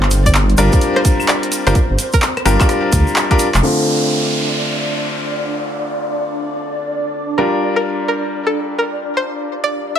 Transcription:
Already playing: G1 C4 C5
0.03 clap
0.11 open hi-hat, shaker
0.26 D5, kick, closed hi-hat, shaker
0.35 clap, shaker
0.50 closed hi-hat
0.58 G1 G3 D4 F4 A#4 D5, open hi-hat, shaker
0.72 kick, closed hi-hat, shaker
0.81 closed hi-hat, shaker
0.96 C5, cross-stick
1.05 kick, open hi-hat, shaker
1.20 claves, shaker
1.28 D5, clap, shaker
1.43 closed hi-hat
1.52 open hi-hat, shaker
1.67 G1 G3 D4 F4 A#4 C5, closed hi-hat, shaker
1.75 kick, closed hi-hat, shaker
1.90 G1
1.99 open hi-hat, shaker
2.13 A#4, kick, closed hi-hat, shaker
2.22 clap, shaker
2.37 cross-stick, closed hi-hat, claves
2.45 G1 G3 D4 F4 G4 A#4, cross-stick, open hi-hat, shaker
2.60 kick, clap, closed hi-hat, claves, shaker
2.69 cross-stick, closed hi-hat, shaker
2.92 D2, kick, open hi-hat, shaker
3.07 shaker
3.16 clap, shaker
3.31 G3 D4 F4 A#4, kick, closed hi-hat
3.39 open hi-hat, shaker
3.54 F1, clap, closed hi-hat, shaker
3.63 D3 A3 C4 D4 F4 D5, downlifter
7.38 G3 D4 F4 A#4
7.76 A#4
8.08 A#4
8.47 A4
8.79 A#4
9.17 C5
9.64 D5

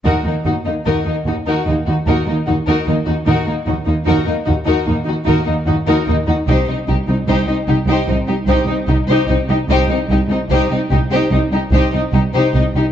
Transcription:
0.04 D#2 D#4 F#4 A#4
0.25 D#2 A#3 D#4
0.45 D#2 D#4 F#4
0.65 D#2 A#3 D#4
0.85 D#2 D#4 F#4 A#4
1.05 D#2 A#3 D#4
1.26 D#2 D#4 F#4
1.46 D#2 D#4 F#4 A#4
1.66 D#2 A#3 D#4
1.86 D#2 D#4 F#4
2.07 D#2 D#4 F#4 A#4
2.26 D#2 A#3 D#4
2.47 D#2 D#4 F#4
2.67 D#2 D#4 F#4 A#4
2.87 D#2 A#3 D#4
3.07 D#2 D#4 F#4
3.25 D#2 D#4 F#4 A#4
3.46 D#2 A#3 D#4
3.66 D#2 D#4 F#4
3.85 D#2 A#3 D#4
4.04 D#2 D#4 F#4 A#4
4.25 D#2 A#3 D#4
4.45 D#2 D#4 F#4
4.64 D#2 D#4 F#4 A#4
4.85 D#2 A#3 D#4
5.05 D#2 D#4 F#4
5.25 D#2 D#4 F#4 A#4
5.45 D#2 A#3 D#4
5.67 D#2 D#4 F#4
5.87 D#2 D#4 F#4 A#4
6.06 D#2 A#3 D#4
6.27 D#2 D#4 F#4
6.47 C2 D#4 G4 C5
6.67 C2 C4 D#4
6.87 C2 D#4 G4
7.07 C2 C4 D#4
7.27 C2 D#4 G4 C5
7.47 C2 C4 D#4
7.68 C2 D#4 G4
7.88 C2 D#4 G4 C5
8.08 C2 C4 D#4
8.27 C2 D#4 G4
8.46 C2 D#4 G4 C5
8.67 C2 C4 D#4
8.87 C2 D#4 G4
9.07 C2 D#4 G4 C5
9.27 C2 C4 D#4
9.48 C2 D#4 G4
9.69 C2 D#4 G4 C5
9.88 C2 C4 D#4
10.09 C2 D#4 G4
10.29 C2 C4 D#4
10.49 C2 D#4 G4 C5
10.70 C2 C4 D#4
10.90 C2 D#4 G4
11.11 C2 D#4 G4 C5
11.30 C2 C4 D#4
11.52 C2 D#4 G4
11.72 C2 D#4 G4 C5
11.93 C2 C4 D#4
12.12 C2 D#4 G4
12.33 C2 D#4 G4 C5
12.54 C2 C4 D#4
12.75 C2 D#4 G4

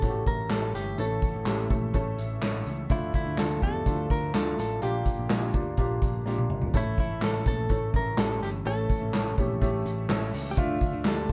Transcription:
Already playing: A2 C#3 E3 A3 C#4 E4 G4 A4 E5
0.02 A1 A3 C#4 E4 F#4, kick, closed hi-hat
0.09 G4
0.26 A1 A#4, kick, closed hi-hat
0.50 A1 A3 C#4 E4 G4 A4, snare, clap, closed hi-hat
0.75 G1 G4, snare, closed hi-hat
0.98 A1 A2 A3 C#4 E4 A4, closed hi-hat
1.22 kick, closed hi-hat
1.35 A1
1.45 A1 A3 C#4 E4 G4, snare, clap, closed hi-hat
1.70 A#1 A3 C#4 E4 A4, kick, closed hi-hat
1.94 A1 A3 C#4 E4 A4, kick, closed hi-hat
2.18 A1, closed hi-hat
2.42 A1 A3 C#4 E4 A4, snare, clap, closed hi-hat
2.66 C#2, closed hi-hat
2.90 D2 D3 F3 A3 D4 E4 F4, kick, closed hi-hat
3.14 E4, kick, closed hi-hat
3.26 D2
3.37 D2 A3 D4 E4 F4 A4, snare, clap, closed hi-hat
3.62 E2 A3 D4 E4 G4 A4, kick, closed hi-hat
3.86 D2 A3 D4 E4 F4, kick, closed hi-hat
4.10 D2 A#4, kick, closed hi-hat
4.34 D2 A3 D4 E4 F4 A4, snare, clap, closed hi-hat
4.58 A1 A4, snare, closed hi-hat
4.82 A#1 A#2 G3 A#3 D4 F4 G4, closed hi-hat
5.06 kick, closed hi-hat
5.18 A#1
5.29 A#1 A#3 D4 F4 G4, snare, clap, closed hi-hat
5.54 D2 A#3 D4 F4 G4, kick, closed hi-hat
5.77 A#1 A#3 D4 F4 G4, kick, closed hi-hat
6.02 A#1, kick, closed hi-hat
6.26 A#1 A#3 D4 F4 G4, snare
6.38 high tom
6.50 G1, mid tom
6.62 floor tom
6.74 A1 A2 C#3 E3 A3 C#4 E4 A4 E5, kick, closed hi-hat
6.98 E4, kick, closed hi-hat
7.10 A1
7.22 A1 A3 C#4 E4 A4, snare, clap, closed hi-hat
7.46 A#1 A3 C#4 E4 A4, kick, closed hi-hat
7.69 A1 A3 C#4 E4 A4, kick, closed hi-hat
7.94 A1 A#4, kick, closed hi-hat
8.17 A1 A3 C#4 E4 G4 A4, snare, clap, closed hi-hat
8.41 G1 G4, snare, closed hi-hat
8.65 A1 A2 G3 A3 C#4 E4 A4, closed hi-hat
8.90 kick, closed hi-hat
9.02 A1
9.14 A1 A3 C#4 E4 A4, snare, clap, closed hi-hat
9.38 A#1 A3 C#4 E4 G4, kick, closed hi-hat
9.61 A1 A3 C#4 E4 G4, kick, closed hi-hat
9.86 A1, closed hi-hat
10.09 A1 A3 C#4 E4 A4, snare, clap, closed hi-hat
10.33 C#2, snare, open hi-hat
10.51 G4
10.57 D2 D3 F3 A3 D4 F4 E5, kick, closed hi-hat
10.81 kick, closed hi-hat
10.93 D2
11.05 D2 A3 D4 E4 G4 A4, snare, clap, closed hi-hat
11.29 A3, closed hi-hat

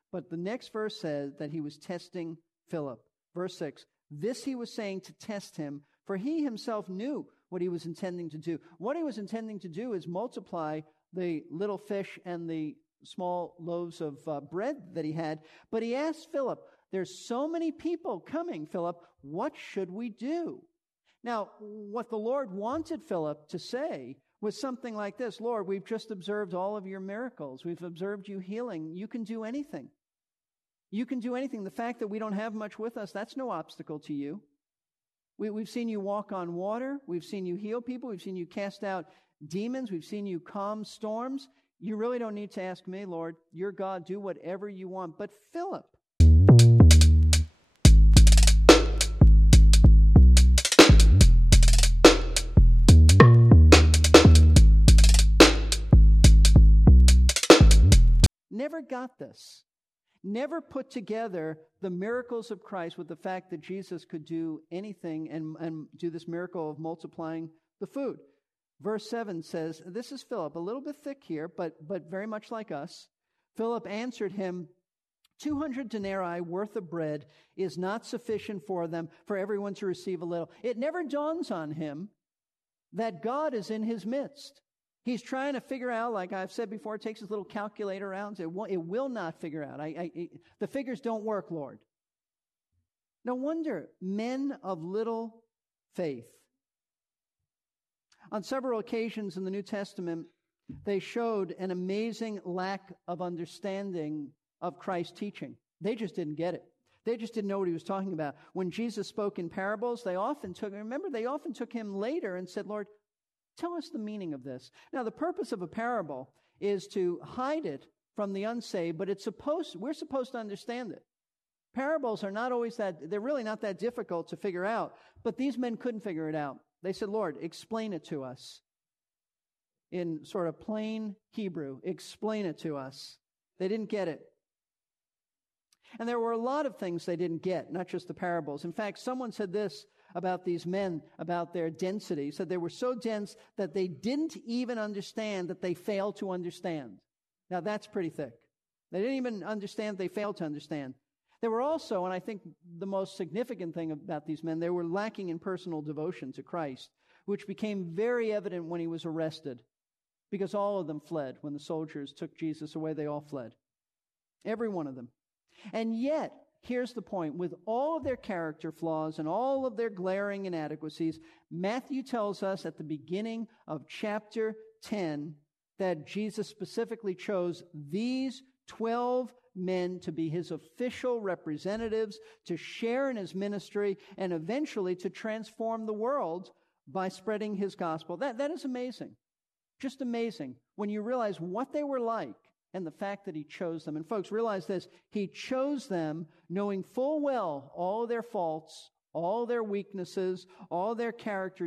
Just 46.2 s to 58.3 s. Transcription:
Already playing: D#2
46.38 G2
46.49 A#2
46.59 closed hi-hat
46.80 D#2
46.91 closed hi-hat
47.01 closed hi-hat
47.33 closed hi-hat
47.85 G#1, closed hi-hat
48.16 G#1, closed hi-hat
48.27 closed hi-hat
48.32 closed hi-hat
48.37 closed hi-hat
48.43 closed hi-hat
48.47 closed hi-hat
48.69 snare, closed hi-hat
49.01 closed hi-hat
49.21 G#1
49.53 G#1, closed hi-hat
49.73 closed hi-hat
49.84 G#1
50.16 B1
50.37 closed hi-hat
50.58 closed hi-hat
50.65 closed hi-hat
50.72 closed hi-hat
50.79 snare
50.89 G#1
51.00 closed hi-hat
51.10 G#2
51.21 E1, closed hi-hat
51.52 E1, closed hi-hat
51.63 closed hi-hat
51.68 closed hi-hat
51.73 closed hi-hat
51.78 closed hi-hat
51.83 closed hi-hat
52.05 snare, closed hi-hat
52.36 closed hi-hat
52.57 E1
52.88 D#2, closed hi-hat
53.09 G2, closed hi-hat
53.20 A#2, cross-stick
53.51 D#2
53.72 snare, closed hi-hat
53.94 closed hi-hat
54.04 closed hi-hat
54.14 snare
54.25 D#2
54.35 closed hi-hat
54.56 G#1, closed hi-hat
54.88 G#1, closed hi-hat
54.98 closed hi-hat
55.04 closed hi-hat
55.09 closed hi-hat
55.14 closed hi-hat
55.19 closed hi-hat
55.40 snare, closed hi-hat
55.72 closed hi-hat
55.93 G#1
56.24 G#1, closed hi-hat
56.45 closed hi-hat
56.56 G#1
56.87 B1
57.08 closed hi-hat
57.29 closed hi-hat
57.36 closed hi-hat
57.43 closed hi-hat
57.50 snare
57.61 G#1
57.71 closed hi-hat
57.82 G#2
57.92 E1, closed hi-hat

